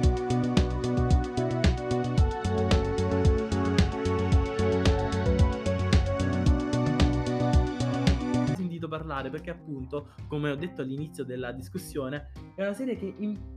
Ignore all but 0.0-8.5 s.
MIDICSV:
0, 0, Header, 1, 6, 480
1, 0, Start_track
1, 0, Key_signature, 2, "minor"
1, 0, Tempo, 535714
1, 31, Time_signature, 4, 2, 24, 8
1, 7660, End_track
2, 0, Start_track
2, 0, Title_t, "Analog synth lead"
2, 0, Program_c, 0, 81
2, 29, Note_on_c, 0, 66, 103
2, 420, Note_off_c, 0, 66, 0
2, 508, Note_on_c, 0, 66, 92
2, 802, Note_off_c, 0, 66, 0
2, 871, Note_on_c, 0, 66, 92
2, 1164, Note_off_c, 0, 66, 0
2, 1229, Note_on_c, 0, 64, 94
2, 1523, Note_off_c, 0, 64, 0
2, 1590, Note_on_c, 0, 66, 94
2, 1883, Note_off_c, 0, 66, 0
2, 1952, Note_on_c, 0, 69, 103
2, 2342, Note_off_c, 0, 69, 0
2, 2432, Note_on_c, 0, 69, 97
2, 2724, Note_off_c, 0, 69, 0
2, 2789, Note_on_c, 0, 69, 92
2, 3082, Note_off_c, 0, 69, 0
2, 3150, Note_on_c, 0, 68, 94
2, 3443, Note_off_c, 0, 68, 0
2, 3510, Note_on_c, 0, 69, 93
2, 3803, Note_off_c, 0, 69, 0
2, 3872, Note_on_c, 0, 69, 104
2, 4261, Note_off_c, 0, 69, 0
2, 4351, Note_on_c, 0, 69, 93
2, 4644, Note_off_c, 0, 69, 0
2, 4710, Note_on_c, 0, 71, 95
2, 5003, Note_off_c, 0, 71, 0
2, 5070, Note_on_c, 0, 73, 92
2, 5363, Note_off_c, 0, 73, 0
2, 5430, Note_on_c, 0, 73, 95
2, 5723, Note_off_c, 0, 73, 0
2, 5791, Note_on_c, 0, 62, 105
2, 6181, Note_off_c, 0, 62, 0
2, 6270, Note_on_c, 0, 62, 96
2, 6563, Note_off_c, 0, 62, 0
2, 6630, Note_on_c, 0, 62, 95
2, 6923, Note_off_c, 0, 62, 0
2, 6991, Note_on_c, 0, 61, 99
2, 7284, Note_off_c, 0, 61, 0
2, 7354, Note_on_c, 0, 62, 97
2, 7645, Note_off_c, 0, 62, 0
2, 7660, End_track
3, 0, Start_track
3, 0, Title_t, "Analog synth pad"
3, 0, Program_c, 1, 89
3, 0, Note_on_c, 1, 59, 77
3, 0, Note_on_c, 1, 66, 75
3, 0, Note_on_c, 1, 78, 86
3, 0, Note_on_c, 1, 86, 71
3, 1915, Note_off_c, 1, 59, 0
3, 1915, Note_off_c, 1, 86, 0
3, 1950, Note_on_c, 1, 73, 72
3, 1951, Note_on_c, 1, 57, 81
3, 1952, Note_on_c, 1, 61, 75
3, 5755, Note_off_c, 1, 57, 0
3, 5755, Note_off_c, 1, 66, 0
3, 5755, Note_off_c, 1, 73, 0
3, 5756, Note_off_c, 1, 61, 0
3, 5790, Note_on_c, 1, 66, 71
3, 5791, Note_on_c, 1, 59, 81
3, 5791, Note_on_c, 1, 86, 73
3, 7660, Note_off_c, 1, 59, 0
3, 7660, Note_off_c, 1, 66, 0
3, 7660, Note_off_c, 1, 78, 0
3, 7660, Note_off_c, 1, 86, 0
3, 7660, End_track
4, 0, Start_track
4, 0, Title_t, "Analog polysynth"
4, 0, Program_c, 2, 90
4, 270, Note_on_c, 2, 47, 98
4, 270, Note_on_c, 2, 59, 88
4, 270, Note_on_c, 2, 62, 90
4, 270, Note_on_c, 2, 74, 102
4, 271, Note_on_c, 2, 66, 89
4, 602, Note_off_c, 2, 47, 0
4, 602, Note_off_c, 2, 59, 0
4, 602, Note_off_c, 2, 62, 0
4, 602, Note_off_c, 2, 66, 0
4, 602, Note_off_c, 2, 74, 0
4, 628, Note_on_c, 2, 47, 80
4, 628, Note_on_c, 2, 59, 73
4, 628, Note_on_c, 2, 62, 75
4, 628, Note_on_c, 2, 66, 75
4, 629, Note_on_c, 2, 74, 91
4, 961, Note_off_c, 2, 47, 0
4, 961, Note_off_c, 2, 59, 0
4, 961, Note_off_c, 2, 62, 0
4, 961, Note_off_c, 2, 66, 0
4, 961, Note_off_c, 2, 74, 0
4, 988, Note_on_c, 2, 47, 81
4, 988, Note_on_c, 2, 59, 74
4, 988, Note_on_c, 2, 66, 73
4, 989, Note_on_c, 2, 62, 74
4, 989, Note_on_c, 2, 74, 87
4, 1138, Note_off_c, 2, 47, 0
4, 1138, Note_off_c, 2, 59, 0
4, 1138, Note_off_c, 2, 62, 0
4, 1138, Note_off_c, 2, 66, 0
4, 1138, Note_off_c, 2, 74, 0
4, 1228, Note_on_c, 2, 66, 74
4, 1228, Note_on_c, 2, 74, 90
4, 1229, Note_on_c, 2, 47, 81
4, 1229, Note_on_c, 2, 59, 76
4, 1229, Note_on_c, 2, 62, 76
4, 1378, Note_off_c, 2, 47, 0
4, 1378, Note_off_c, 2, 59, 0
4, 1378, Note_off_c, 2, 62, 0
4, 1378, Note_off_c, 2, 66, 0
4, 1378, Note_off_c, 2, 74, 0
4, 1589, Note_on_c, 2, 47, 78
4, 1589, Note_on_c, 2, 59, 72
4, 1589, Note_on_c, 2, 74, 85
4, 1590, Note_on_c, 2, 62, 73
4, 1590, Note_on_c, 2, 66, 72
4, 1801, Note_off_c, 2, 47, 0
4, 1801, Note_off_c, 2, 59, 0
4, 1801, Note_off_c, 2, 62, 0
4, 1801, Note_off_c, 2, 66, 0
4, 1801, Note_off_c, 2, 74, 0
4, 1829, Note_on_c, 2, 59, 81
4, 1830, Note_on_c, 2, 62, 75
4, 1830, Note_on_c, 2, 66, 72
4, 1830, Note_on_c, 2, 74, 92
4, 1936, Note_off_c, 2, 59, 0
4, 1936, Note_off_c, 2, 62, 0
4, 1936, Note_off_c, 2, 66, 0
4, 1936, Note_off_c, 2, 74, 0
4, 2191, Note_on_c, 2, 57, 96
4, 2191, Note_on_c, 2, 61, 90
4, 2191, Note_on_c, 2, 66, 87
4, 2191, Note_on_c, 2, 73, 104
4, 2522, Note_off_c, 2, 57, 0
4, 2522, Note_off_c, 2, 61, 0
4, 2522, Note_off_c, 2, 66, 0
4, 2522, Note_off_c, 2, 73, 0
4, 2550, Note_on_c, 2, 57, 82
4, 2550, Note_on_c, 2, 73, 89
4, 2551, Note_on_c, 2, 61, 74
4, 2551, Note_on_c, 2, 66, 72
4, 2882, Note_off_c, 2, 57, 0
4, 2882, Note_off_c, 2, 61, 0
4, 2882, Note_off_c, 2, 66, 0
4, 2882, Note_off_c, 2, 73, 0
4, 2910, Note_on_c, 2, 57, 79
4, 2910, Note_on_c, 2, 61, 74
4, 2910, Note_on_c, 2, 66, 72
4, 2910, Note_on_c, 2, 73, 89
4, 3058, Note_off_c, 2, 57, 0
4, 3058, Note_off_c, 2, 66, 0
4, 3058, Note_off_c, 2, 73, 0
4, 3059, Note_off_c, 2, 61, 0
4, 3150, Note_on_c, 2, 57, 80
4, 3150, Note_on_c, 2, 61, 74
4, 3150, Note_on_c, 2, 66, 75
4, 3150, Note_on_c, 2, 73, 90
4, 3298, Note_off_c, 2, 57, 0
4, 3298, Note_off_c, 2, 61, 0
4, 3298, Note_off_c, 2, 73, 0
4, 3299, Note_off_c, 2, 66, 0
4, 3511, Note_on_c, 2, 57, 77
4, 3511, Note_on_c, 2, 61, 72
4, 3511, Note_on_c, 2, 66, 72
4, 3511, Note_on_c, 2, 73, 83
4, 3722, Note_off_c, 2, 57, 0
4, 3722, Note_off_c, 2, 61, 0
4, 3722, Note_off_c, 2, 66, 0
4, 3722, Note_off_c, 2, 73, 0
4, 3749, Note_on_c, 2, 66, 75
4, 3750, Note_on_c, 2, 57, 81
4, 3750, Note_on_c, 2, 61, 77
4, 3750, Note_on_c, 2, 73, 92
4, 3898, Note_off_c, 2, 61, 0
4, 3898, Note_off_c, 2, 66, 0
4, 3899, Note_off_c, 2, 57, 0
4, 3899, Note_off_c, 2, 73, 0
4, 4110, Note_on_c, 2, 57, 93
4, 4110, Note_on_c, 2, 61, 88
4, 4110, Note_on_c, 2, 66, 86
4, 4110, Note_on_c, 2, 73, 107
4, 4442, Note_off_c, 2, 57, 0
4, 4442, Note_off_c, 2, 61, 0
4, 4442, Note_off_c, 2, 66, 0
4, 4442, Note_off_c, 2, 73, 0
4, 4470, Note_on_c, 2, 66, 74
4, 4470, Note_on_c, 2, 73, 91
4, 4471, Note_on_c, 2, 57, 82
4, 4471, Note_on_c, 2, 61, 74
4, 4802, Note_off_c, 2, 57, 0
4, 4802, Note_off_c, 2, 61, 0
4, 4802, Note_off_c, 2, 66, 0
4, 4802, Note_off_c, 2, 73, 0
4, 4831, Note_on_c, 2, 57, 80
4, 4831, Note_on_c, 2, 61, 75
4, 4831, Note_on_c, 2, 66, 74
4, 4831, Note_on_c, 2, 73, 89
4, 4979, Note_off_c, 2, 57, 0
4, 4979, Note_off_c, 2, 61, 0
4, 4979, Note_off_c, 2, 66, 0
4, 4979, Note_off_c, 2, 73, 0
4, 5190, Note_on_c, 2, 57, 79
4, 5190, Note_on_c, 2, 61, 73
4, 5191, Note_on_c, 2, 66, 72
4, 5191, Note_on_c, 2, 73, 83
4, 5339, Note_off_c, 2, 57, 0
4, 5339, Note_off_c, 2, 61, 0
4, 5339, Note_off_c, 2, 66, 0
4, 5339, Note_off_c, 2, 73, 0
4, 5551, Note_on_c, 2, 47, 82
4, 5551, Note_on_c, 2, 59, 80
4, 5551, Note_on_c, 2, 62, 76
4, 5552, Note_on_c, 2, 66, 77
4, 5552, Note_on_c, 2, 74, 93
4, 6002, Note_off_c, 2, 47, 0
4, 6002, Note_off_c, 2, 59, 0
4, 6002, Note_off_c, 2, 62, 0
4, 6002, Note_off_c, 2, 66, 0
4, 6002, Note_off_c, 2, 74, 0
4, 6031, Note_on_c, 2, 47, 95
4, 6031, Note_on_c, 2, 59, 87
4, 6031, Note_on_c, 2, 62, 88
4, 6031, Note_on_c, 2, 66, 88
4, 6031, Note_on_c, 2, 74, 107
4, 6362, Note_off_c, 2, 47, 0
4, 6362, Note_off_c, 2, 59, 0
4, 6362, Note_off_c, 2, 62, 0
4, 6362, Note_off_c, 2, 66, 0
4, 6362, Note_off_c, 2, 74, 0
4, 6392, Note_on_c, 2, 47, 78
4, 6392, Note_on_c, 2, 59, 76
4, 6392, Note_on_c, 2, 62, 76
4, 6392, Note_on_c, 2, 66, 73
4, 6392, Note_on_c, 2, 74, 89
4, 6723, Note_off_c, 2, 47, 0
4, 6723, Note_off_c, 2, 59, 0
4, 6723, Note_off_c, 2, 62, 0
4, 6723, Note_off_c, 2, 66, 0
4, 6723, Note_off_c, 2, 74, 0
4, 6751, Note_on_c, 2, 47, 82
4, 6751, Note_on_c, 2, 62, 75
4, 6752, Note_on_c, 2, 59, 71
4, 6752, Note_on_c, 2, 66, 75
4, 6752, Note_on_c, 2, 74, 88
4, 6899, Note_off_c, 2, 47, 0
4, 6899, Note_off_c, 2, 59, 0
4, 6899, Note_off_c, 2, 62, 0
4, 6899, Note_off_c, 2, 66, 0
4, 6899, Note_off_c, 2, 74, 0
4, 6992, Note_on_c, 2, 47, 84
4, 6992, Note_on_c, 2, 59, 76
4, 6992, Note_on_c, 2, 62, 77
4, 6992, Note_on_c, 2, 66, 76
4, 6992, Note_on_c, 2, 74, 90
4, 7139, Note_off_c, 2, 47, 0
4, 7139, Note_off_c, 2, 66, 0
4, 7140, Note_off_c, 2, 59, 0
4, 7140, Note_off_c, 2, 62, 0
4, 7140, Note_off_c, 2, 74, 0
4, 7352, Note_on_c, 2, 47, 78
4, 7352, Note_on_c, 2, 66, 68
4, 7353, Note_on_c, 2, 59, 73
4, 7353, Note_on_c, 2, 62, 71
4, 7353, Note_on_c, 2, 74, 83
4, 7563, Note_off_c, 2, 47, 0
4, 7563, Note_off_c, 2, 59, 0
4, 7563, Note_off_c, 2, 62, 0
4, 7563, Note_off_c, 2, 66, 0
4, 7563, Note_off_c, 2, 74, 0
4, 7590, Note_on_c, 2, 47, 83
4, 7591, Note_on_c, 2, 59, 75
4, 7591, Note_on_c, 2, 62, 74
4, 7591, Note_on_c, 2, 66, 75
4, 7591, Note_on_c, 2, 74, 93
4, 7660, Note_off_c, 2, 47, 0
4, 7660, Note_off_c, 2, 59, 0
4, 7660, Note_off_c, 2, 62, 0
4, 7660, Note_off_c, 2, 66, 0
4, 7660, Note_off_c, 2, 74, 0
4, 7660, End_track
5, 0, Start_track
5, 0, Title_t, "Picked electric bass"
5, 0, Program_c, 3, 34
5, 30, Note_on_c, 3, 35, 95
5, 116, Note_off_c, 3, 35, 0
5, 269, Note_on_c, 3, 47, 90
5, 356, Note_off_c, 3, 47, 0
5, 388, Note_on_c, 3, 47, 96
5, 475, Note_off_c, 3, 47, 0
5, 510, Note_on_c, 3, 35, 96
5, 682, Note_off_c, 3, 35, 0
5, 750, Note_on_c, 3, 47, 80
5, 836, Note_off_c, 3, 47, 0
5, 870, Note_on_c, 3, 47, 90
5, 956, Note_off_c, 3, 47, 0
5, 990, Note_on_c, 3, 35, 96
5, 1076, Note_off_c, 3, 35, 0
5, 1230, Note_on_c, 3, 47, 77
5, 1316, Note_off_c, 3, 47, 0
5, 1349, Note_on_c, 3, 47, 79
5, 1436, Note_off_c, 3, 47, 0
5, 1469, Note_on_c, 3, 35, 89
5, 1556, Note_off_c, 3, 35, 0
5, 1711, Note_on_c, 3, 47, 89
5, 1796, Note_off_c, 3, 47, 0
5, 1831, Note_on_c, 3, 47, 80
5, 1917, Note_off_c, 3, 47, 0
5, 1950, Note_on_c, 3, 30, 97
5, 2036, Note_off_c, 3, 30, 0
5, 2191, Note_on_c, 3, 42, 91
5, 2277, Note_off_c, 3, 42, 0
5, 2310, Note_on_c, 3, 42, 94
5, 2396, Note_off_c, 3, 42, 0
5, 2430, Note_on_c, 3, 30, 97
5, 2602, Note_off_c, 3, 30, 0
5, 2670, Note_on_c, 3, 42, 81
5, 2756, Note_off_c, 3, 42, 0
5, 2791, Note_on_c, 3, 42, 94
5, 2877, Note_off_c, 3, 42, 0
5, 2910, Note_on_c, 3, 30, 79
5, 2996, Note_off_c, 3, 30, 0
5, 3151, Note_on_c, 3, 42, 91
5, 3237, Note_off_c, 3, 42, 0
5, 3271, Note_on_c, 3, 42, 81
5, 3357, Note_off_c, 3, 42, 0
5, 3390, Note_on_c, 3, 30, 90
5, 3476, Note_off_c, 3, 30, 0
5, 3632, Note_on_c, 3, 42, 83
5, 3717, Note_off_c, 3, 42, 0
5, 3752, Note_on_c, 3, 42, 88
5, 3837, Note_off_c, 3, 42, 0
5, 3870, Note_on_c, 3, 30, 95
5, 3956, Note_off_c, 3, 30, 0
5, 4112, Note_on_c, 3, 42, 93
5, 4197, Note_off_c, 3, 42, 0
5, 4232, Note_on_c, 3, 42, 95
5, 4317, Note_off_c, 3, 42, 0
5, 4351, Note_on_c, 3, 30, 98
5, 4523, Note_off_c, 3, 30, 0
5, 4590, Note_on_c, 3, 42, 77
5, 4676, Note_off_c, 3, 42, 0
5, 4711, Note_on_c, 3, 42, 94
5, 4797, Note_off_c, 3, 42, 0
5, 4830, Note_on_c, 3, 30, 95
5, 4916, Note_off_c, 3, 30, 0
5, 5070, Note_on_c, 3, 42, 76
5, 5156, Note_off_c, 3, 42, 0
5, 5189, Note_on_c, 3, 42, 83
5, 5276, Note_off_c, 3, 42, 0
5, 5311, Note_on_c, 3, 30, 87
5, 5482, Note_off_c, 3, 30, 0
5, 5551, Note_on_c, 3, 42, 86
5, 5637, Note_off_c, 3, 42, 0
5, 5670, Note_on_c, 3, 42, 83
5, 5756, Note_off_c, 3, 42, 0
5, 5791, Note_on_c, 3, 35, 93
5, 5877, Note_off_c, 3, 35, 0
5, 6030, Note_on_c, 3, 47, 91
5, 6116, Note_off_c, 3, 47, 0
5, 6150, Note_on_c, 3, 47, 97
5, 6236, Note_off_c, 3, 47, 0
5, 6271, Note_on_c, 3, 35, 98
5, 6442, Note_off_c, 3, 35, 0
5, 6512, Note_on_c, 3, 47, 80
5, 6597, Note_off_c, 3, 47, 0
5, 6632, Note_on_c, 3, 47, 92
5, 6717, Note_off_c, 3, 47, 0
5, 6750, Note_on_c, 3, 35, 80
5, 6836, Note_off_c, 3, 35, 0
5, 6990, Note_on_c, 3, 47, 90
5, 7076, Note_off_c, 3, 47, 0
5, 7110, Note_on_c, 3, 47, 81
5, 7196, Note_off_c, 3, 47, 0
5, 7230, Note_on_c, 3, 35, 89
5, 7316, Note_off_c, 3, 35, 0
5, 7471, Note_on_c, 3, 47, 83
5, 7557, Note_off_c, 3, 47, 0
5, 7591, Note_on_c, 3, 47, 87
5, 7660, Note_off_c, 3, 47, 0
5, 7660, End_track
6, 0, Start_track
6, 0, Title_t, "Drums"
6, 30, Note_on_c, 9, 36, 114
6, 32, Note_on_c, 9, 42, 66
6, 120, Note_off_c, 9, 36, 0
6, 121, Note_off_c, 9, 42, 0
6, 151, Note_on_c, 9, 42, 39
6, 241, Note_off_c, 9, 42, 0
6, 271, Note_on_c, 9, 42, 86
6, 360, Note_off_c, 9, 42, 0
6, 391, Note_on_c, 9, 42, 40
6, 480, Note_off_c, 9, 42, 0
6, 510, Note_on_c, 9, 36, 118
6, 511, Note_on_c, 9, 38, 119
6, 511, Note_on_c, 9, 42, 65
6, 600, Note_off_c, 9, 36, 0
6, 600, Note_off_c, 9, 38, 0
6, 600, Note_off_c, 9, 42, 0
6, 631, Note_on_c, 9, 42, 39
6, 720, Note_off_c, 9, 42, 0
6, 751, Note_on_c, 9, 42, 84
6, 840, Note_off_c, 9, 42, 0
6, 870, Note_on_c, 9, 36, 62
6, 870, Note_on_c, 9, 42, 37
6, 960, Note_off_c, 9, 36, 0
6, 960, Note_off_c, 9, 42, 0
6, 990, Note_on_c, 9, 36, 122
6, 991, Note_on_c, 9, 42, 65
6, 1080, Note_off_c, 9, 36, 0
6, 1080, Note_off_c, 9, 42, 0
6, 1111, Note_on_c, 9, 42, 37
6, 1201, Note_off_c, 9, 42, 0
6, 1230, Note_on_c, 9, 42, 85
6, 1320, Note_off_c, 9, 42, 0
6, 1350, Note_on_c, 9, 42, 38
6, 1440, Note_off_c, 9, 42, 0
6, 1470, Note_on_c, 9, 36, 121
6, 1470, Note_on_c, 9, 38, 117
6, 1470, Note_on_c, 9, 42, 64
6, 1560, Note_off_c, 9, 36, 0
6, 1560, Note_off_c, 9, 38, 0
6, 1560, Note_off_c, 9, 42, 0
6, 1590, Note_on_c, 9, 42, 38
6, 1680, Note_off_c, 9, 42, 0
6, 1710, Note_on_c, 9, 42, 88
6, 1799, Note_off_c, 9, 42, 0
6, 1830, Note_on_c, 9, 42, 40
6, 1920, Note_off_c, 9, 42, 0
6, 1950, Note_on_c, 9, 36, 117
6, 1950, Note_on_c, 9, 42, 60
6, 2039, Note_off_c, 9, 42, 0
6, 2040, Note_off_c, 9, 36, 0
6, 2071, Note_on_c, 9, 42, 36
6, 2160, Note_off_c, 9, 42, 0
6, 2191, Note_on_c, 9, 42, 88
6, 2281, Note_off_c, 9, 42, 0
6, 2310, Note_on_c, 9, 42, 38
6, 2400, Note_off_c, 9, 42, 0
6, 2430, Note_on_c, 9, 36, 119
6, 2430, Note_on_c, 9, 38, 125
6, 2430, Note_on_c, 9, 42, 63
6, 2519, Note_off_c, 9, 38, 0
6, 2519, Note_off_c, 9, 42, 0
6, 2520, Note_off_c, 9, 36, 0
6, 2550, Note_on_c, 9, 42, 37
6, 2639, Note_off_c, 9, 42, 0
6, 2671, Note_on_c, 9, 42, 84
6, 2761, Note_off_c, 9, 42, 0
6, 2791, Note_on_c, 9, 42, 37
6, 2880, Note_off_c, 9, 42, 0
6, 2911, Note_on_c, 9, 36, 120
6, 2911, Note_on_c, 9, 42, 62
6, 3000, Note_off_c, 9, 36, 0
6, 3001, Note_off_c, 9, 42, 0
6, 3032, Note_on_c, 9, 42, 37
6, 3121, Note_off_c, 9, 42, 0
6, 3152, Note_on_c, 9, 42, 82
6, 3241, Note_off_c, 9, 42, 0
6, 3272, Note_on_c, 9, 42, 38
6, 3361, Note_off_c, 9, 42, 0
6, 3391, Note_on_c, 9, 36, 120
6, 3391, Note_on_c, 9, 38, 124
6, 3391, Note_on_c, 9, 42, 63
6, 3480, Note_off_c, 9, 36, 0
6, 3481, Note_off_c, 9, 38, 0
6, 3481, Note_off_c, 9, 42, 0
6, 3512, Note_on_c, 9, 42, 38
6, 3601, Note_off_c, 9, 42, 0
6, 3632, Note_on_c, 9, 42, 88
6, 3722, Note_off_c, 9, 42, 0
6, 3751, Note_on_c, 9, 42, 37
6, 3841, Note_off_c, 9, 42, 0
6, 3871, Note_on_c, 9, 36, 114
6, 3871, Note_on_c, 9, 42, 61
6, 3960, Note_off_c, 9, 36, 0
6, 3961, Note_off_c, 9, 42, 0
6, 3993, Note_on_c, 9, 42, 37
6, 4082, Note_off_c, 9, 42, 0
6, 4111, Note_on_c, 9, 42, 86
6, 4201, Note_off_c, 9, 42, 0
6, 4231, Note_on_c, 9, 42, 38
6, 4320, Note_off_c, 9, 42, 0
6, 4350, Note_on_c, 9, 38, 117
6, 4350, Note_on_c, 9, 42, 61
6, 4351, Note_on_c, 9, 36, 120
6, 4439, Note_off_c, 9, 38, 0
6, 4439, Note_off_c, 9, 42, 0
6, 4440, Note_off_c, 9, 36, 0
6, 4470, Note_on_c, 9, 42, 37
6, 4560, Note_off_c, 9, 42, 0
6, 4591, Note_on_c, 9, 42, 84
6, 4680, Note_off_c, 9, 42, 0
6, 4711, Note_on_c, 9, 36, 61
6, 4711, Note_on_c, 9, 42, 36
6, 4801, Note_off_c, 9, 36, 0
6, 4801, Note_off_c, 9, 42, 0
6, 4830, Note_on_c, 9, 42, 60
6, 4831, Note_on_c, 9, 36, 121
6, 4919, Note_off_c, 9, 42, 0
6, 4921, Note_off_c, 9, 36, 0
6, 4950, Note_on_c, 9, 42, 36
6, 5040, Note_off_c, 9, 42, 0
6, 5070, Note_on_c, 9, 42, 85
6, 5159, Note_off_c, 9, 42, 0
6, 5190, Note_on_c, 9, 42, 37
6, 5280, Note_off_c, 9, 42, 0
6, 5311, Note_on_c, 9, 36, 125
6, 5311, Note_on_c, 9, 38, 116
6, 5311, Note_on_c, 9, 42, 61
6, 5400, Note_off_c, 9, 38, 0
6, 5400, Note_off_c, 9, 42, 0
6, 5401, Note_off_c, 9, 36, 0
6, 5432, Note_on_c, 9, 42, 36
6, 5521, Note_off_c, 9, 42, 0
6, 5551, Note_on_c, 9, 42, 86
6, 5641, Note_off_c, 9, 42, 0
6, 5671, Note_on_c, 9, 42, 37
6, 5760, Note_off_c, 9, 42, 0
6, 5791, Note_on_c, 9, 36, 112
6, 5791, Note_on_c, 9, 42, 60
6, 5880, Note_off_c, 9, 36, 0
6, 5880, Note_off_c, 9, 42, 0
6, 5911, Note_on_c, 9, 42, 36
6, 6000, Note_off_c, 9, 42, 0
6, 6030, Note_on_c, 9, 42, 82
6, 6119, Note_off_c, 9, 42, 0
6, 6150, Note_on_c, 9, 42, 38
6, 6150, Note_on_c, 9, 48, 82
6, 6240, Note_off_c, 9, 42, 0
6, 6240, Note_off_c, 9, 48, 0
6, 6270, Note_on_c, 9, 38, 115
6, 6270, Note_on_c, 9, 42, 61
6, 6271, Note_on_c, 9, 36, 116
6, 6359, Note_off_c, 9, 38, 0
6, 6359, Note_off_c, 9, 42, 0
6, 6360, Note_off_c, 9, 36, 0
6, 6389, Note_on_c, 9, 42, 37
6, 6479, Note_off_c, 9, 42, 0
6, 6509, Note_on_c, 9, 42, 85
6, 6599, Note_off_c, 9, 42, 0
6, 6630, Note_on_c, 9, 42, 38
6, 6720, Note_off_c, 9, 42, 0
6, 6750, Note_on_c, 9, 42, 63
6, 6751, Note_on_c, 9, 36, 121
6, 6839, Note_off_c, 9, 42, 0
6, 6840, Note_off_c, 9, 36, 0
6, 6871, Note_on_c, 9, 42, 37
6, 6960, Note_off_c, 9, 42, 0
6, 6991, Note_on_c, 9, 42, 84
6, 7081, Note_off_c, 9, 42, 0
6, 7111, Note_on_c, 9, 42, 37
6, 7201, Note_off_c, 9, 42, 0
6, 7230, Note_on_c, 9, 36, 117
6, 7232, Note_on_c, 9, 38, 118
6, 7232, Note_on_c, 9, 42, 60
6, 7320, Note_off_c, 9, 36, 0
6, 7321, Note_off_c, 9, 38, 0
6, 7321, Note_off_c, 9, 42, 0
6, 7351, Note_on_c, 9, 42, 36
6, 7441, Note_off_c, 9, 42, 0
6, 7472, Note_on_c, 9, 42, 87
6, 7562, Note_off_c, 9, 42, 0
6, 7591, Note_on_c, 9, 42, 37
6, 7591, Note_on_c, 9, 48, 85
6, 7660, Note_off_c, 9, 42, 0
6, 7660, Note_off_c, 9, 48, 0
6, 7660, End_track
0, 0, End_of_file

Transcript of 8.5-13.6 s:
sentito parlare, perché appunto, come ho detto all'inizio della discussione, è una serie che in